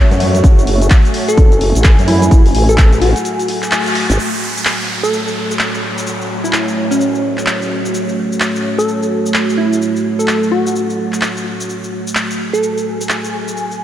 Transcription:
Already playing: A3 F#4 C#5
0.11 F#2, closed hi-hat, cabasa
0.20 open hi-hat
0.35 closed hi-hat, cabasa
0.44 F#1 G#5, kick, closed hi-hat, cabasa
0.59 cabasa
0.67 F#1, open hi-hat
0.82 closed hi-hat, cabasa
0.90 kick, clap, closed hi-hat, cabasa
1.05 closed hi-hat, cabasa
1.14 open hi-hat
1.28 A4, closed hi-hat, cabasa
1.37 F#1, kick, closed hi-hat, cabasa
1.52 closed hi-hat, cabasa
1.61 open hi-hat
1.75 A1, closed hi-hat, cabasa
1.84 kick, clap, closed hi-hat, cabasa
1.99 F#2, closed hi-hat, cabasa
2.08 E4, open hi-hat
2.22 closed hi-hat, cabasa
2.31 F#1, kick, closed hi-hat, cabasa
2.46 open hi-hat, cabasa
2.55 A1, open hi-hat
2.69 A4, closed hi-hat, cabasa
2.78 A4, kick, clap, closed hi-hat, cabasa
2.93 closed hi-hat, cabasa
3.01 A1 F#4, open hi-hat
3.16 closed hi-hat, cabasa
3.25 closed hi-hat, cabasa
3.39 closed hi-hat, cabasa
3.48 open hi-hat
3.62 clap, closed hi-hat, cabasa
3.71 clap, closed hi-hat, cabasa
3.86 closed hi-hat, cabasa
3.95 open hi-hat
4.10 G#1, closed hi-hat, cabasa
4.19 A3 F#4 C#5, downlifter, cabasa
4.34 cabasa
4.57 cabasa
4.65 clap, cabasa
4.81 cabasa
5.03 A4, cabasa
5.13 cabasa
5.28 cabasa
5.51 cabasa
5.59 clap, cabasa
5.75 cabasa
5.98 cabasa
6.07 cabasa
6.21 cabasa
6.44 E4, cabasa
6.53 clap, cabasa
6.68 cabasa
6.91 C#4, cabasa
7.01 cabasa
7.15 cabasa
7.37 clap, cabasa
7.46 clap, cabasa
7.62 cabasa
7.85 cabasa
7.94 cabasa
8.09 cabasa
8.32 cabasa
8.40 clap, cabasa
8.56 cabasa
8.78 A4, cabasa
8.88 cabasa
9.03 cabasa
9.26 cabasa
9.34 clap, cabasa
9.50 cabasa
9.58 E4
9.73 cabasa
9.82 cabasa
9.96 cabasa
10.19 A4, cabasa
10.28 A4, clap, cabasa
10.43 cabasa
10.52 F#4
10.67 cabasa
10.76 cabasa
10.90 cabasa
11.12 clap, cabasa
11.21 clap, cabasa
11.37 cabasa
11.60 cabasa
11.69 G#5, cabasa
11.84 cabasa
12.07 cabasa
12.15 clap, cabasa
12.31 cabasa
12.53 A4, cabasa
12.63 cabasa
12.78 cabasa
13.01 cabasa
13.09 clap, cabasa
13.25 cabasa
13.48 cabasa
13.57 cabasa
13.71 cabasa

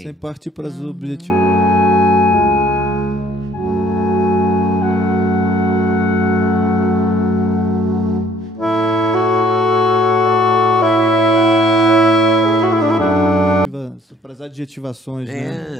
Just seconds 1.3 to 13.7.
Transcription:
Already playing: F#2 A3 F#4 G#5
2.33 C#2 G#3 F4
3.54 F#2 A3 F#4 G#5
4.82 A3 F#4 F#5
8.57 A2 E4 A4 C#5
9.14 F#4
9.71 C#5
10.26 D5
10.82 E4 C#5 E5
11.35 F#5
11.89 C#5 E5
12.45 G#4
12.63 F#4
12.72 E4
12.82 D4
12.91 E4
12.99 F#2 D4 A4 F#5
13.54 A4

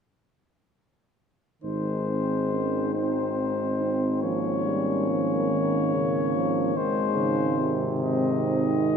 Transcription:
1.62 G#1 D#3 G#3 D#4 C5
2.09 C4
2.51 C#4
2.94 C4 D#4 C5
3.38 D#4
3.81 C4
4.22 F3 A#3 C#4 C#5
4.66 G3
5.09 F3
5.52 D#3
5.94 C#3
6.35 F3
6.76 G#1 D#3 G#3 D#4 C5
7.17 C#3
7.59 C3
8.00 C4 D#4 D#5

